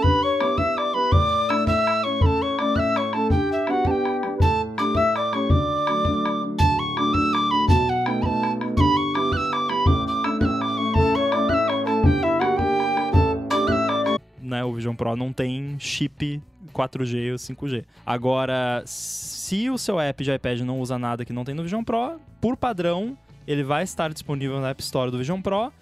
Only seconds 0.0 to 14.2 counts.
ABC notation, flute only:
X:1
M:6/8
L:1/16
Q:3/8=110
K:Amix
V:1 name="Flute"
B2 c4 e2 d2 B2 | d6 e4 c2 | A2 c2 d2 e2 c2 A2 | G4 F2 G4- G3/2 B/2 |
A2 z4 e2 d2 c2 | d8- d2 z2 | z12 | z12 |
z12 | z12 | A2 c2 d2 e2 c2 A2 | G2 E2 F2 G6 |
A2 z2 d2 e2 d4 |]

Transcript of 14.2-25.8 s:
né, o Vision Pro não tem chip 4G ou 5G. Agora, se o seu app de iPad não usa nada que não tem no Vision Pro, por padrão, ele vai estar disponível na App Store do Vision Pro.